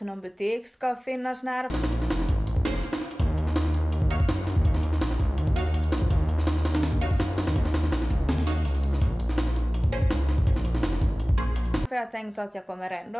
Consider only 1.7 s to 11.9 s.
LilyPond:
<<
  \new Staff \with { instrumentName = "Synth stab" } { \time 4/4 \key ees \dorian \tempo 4 = 165 r2 r8 <bes des' aes' c''>8 r4 | r2 r8 <ees' ges' des'' f''>8 r4 | r2 r8 <ees' ges' des'' f''>8 r4 | r2 r8 <ees' ges' des'' f''>8 r4 |
r2 r8 <ees' ges' des'' f''>8 r4 | r2 r8 <bes des' aes' c''>8 r4 | r2 r8 <bes des' aes' c''>8 r4 | }
  \new Staff \with { instrumentName = "Detuned saw bass" } { \clef bass \time 4/4 \key ees \dorian bes,,4 f,,8 aes,,8 bes,,8 f,,8 r4 | ees,2~ ees,8. r16 ges,8. ees,16~ | ees,4 bes,,8 des,8 ees,4. bes,,8 | ees,2~ ees,8. r16 ges,8. ees,16~ |
ees,4 bes,,8 des,8 ees,4 des,4 | bes,,2~ bes,,8. r16 des,8. bes,,16~ | bes,,4 f,,8 aes,,8 bes,,4. f,,8 | }
  \new DrumStaff \with { instrumentName = "Drums" } \drummode { \time 4/4 <hh sn>16 <hh sn>16 hh16 sn16 <hh sn>16 sn16 <hh bd>8 hh16 bd16 <hh sn>16 sn16 hh16 <hh sn>16 sn16 hh16 | <hh bd>8 hh16 sn16 <hh sn>16 sn16 hh8 hh16 bd16 hh16 bd16 <hh sn>8 <hh sn>16 bd16 | <hh bd>16 sn16 hh16 sn16 <hh sn>16 sn16 <hh bd>8 hh16 bd16 hh8 hh16 hh16 <hh sn>16 bd16 | <hh bd>8 hh16 sn16 <hh sn>16 sn16 <hh sn>16 <hh sn>16 <hh sn>16 bd16 hh16 bd16 <hh sn>8 <hh sn>16 <hh sn>16 |
<hh bd>16 sn16 <hh sn>16 sn16 <hh sn>16 sn16 <hh bd>8 <hh sn>16 sn16 hh8 hh16 hh16 hh16 sn16 | <hh bd>8 hh16 sn16 <hh sn>16 sn16 hh8 hh16 bd16 hh16 bd16 <hh sn>8 <hh sn>16 bd16 | <hh bd>16 sn16 hh16 sn16 <hh sn>16 sn16 <hh bd>8 hh16 bd16 hh8 hh16 hh16 <hh sn>8 | }
>>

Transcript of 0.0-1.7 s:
någon butik ska finnas nära